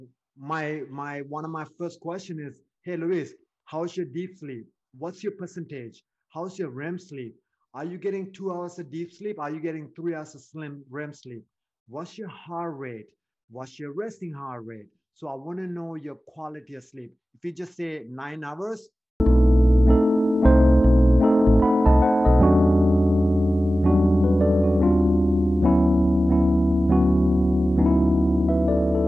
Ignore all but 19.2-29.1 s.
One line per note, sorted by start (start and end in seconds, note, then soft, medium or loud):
19.20 19.63 A3 medium
19.20 19.64 C4 medium
19.20 19.64 D#4 medium
19.20 22.42 E4 soft
19.20 19.65 A4 medium
19.26 19.92 B1 loud
19.87 20.32 A3 medium
19.87 20.33 C4 medium
19.87 20.33 D#4 medium
19.87 20.34 A4 medium
20.42 20.78 C2 medium
20.42 21.07 A3 medium
20.42 21.08 C4 medium
20.42 21.09 D#4 medium
20.42 21.09 C5 medium
20.84 21.17 B1 medium
21.20 22.17 A3 medium
21.20 22.17 C4 medium
21.20 22.18 D#4 medium
21.20 21.62 A4 medium
21.47 21.60 A1 medium
21.62 21.84 F#5 soft
21.62 21.84 B5 medium
21.86 21.99 C2 medium
21.86 22.01 D#5 medium
21.86 22.00 A5 medium
22.02 22.24 C5 medium
22.02 22.23 F#5 medium
22.25 22.39 B1 medium
22.25 22.62 A4 soft
22.25 22.62 D#5 medium
22.39 23.51 E2 loud
22.39 23.51 G3 medium
22.39 23.52 C#4 loud
22.39 23.52 D4 medium
22.39 23.53 F#4 loud
23.82 24.80 E2 medium
23.82 23.88 F#3 soft
23.82 24.00 C#4 medium
23.82 24.00 D4 medium
23.82 24.01 F#4 medium
23.90 24.79 G3 medium
24.24 24.39 F#4 soft
24.24 24.39 B4 soft
24.41 24.63 A4 medium
24.41 24.63 D5 medium
24.64 25.02 C#4 soft
24.64 25.02 F#4 medium
24.80 25.48 D#2 medium
24.80 25.49 G3 medium
24.80 25.49 C4 medium
24.80 25.49 D4 medium
24.80 25.50 F4 medium
25.62 26.13 D2 medium
25.62 26.13 F#3 medium
25.62 26.14 B3 medium
25.62 26.14 C#4 medium
25.62 26.15 E4 loud
26.28 26.77 D2 medium
26.28 26.78 F#3 medium
26.28 26.78 B3 medium
26.28 26.79 C#4 medium
26.28 26.79 E4 medium
26.89 27.61 D2 medium
26.89 27.61 F#3 medium
26.89 27.61 B3 medium
26.89 27.62 C#4 medium
26.89 27.62 F#4 medium
27.76 28.85 D2 medium
27.76 28.86 F#3 medium
27.76 28.86 B3 medium
27.76 28.87 C#4 medium
27.76 27.86 D#4 medium
27.86 28.25 E4 medium
28.49 28.66 B4 soft
28.49 28.66 E5 soft
28.68 28.93 A4 soft
28.68 28.93 D5 medium
28.95 29.07 E4 soft
28.95 29.07 A4 medium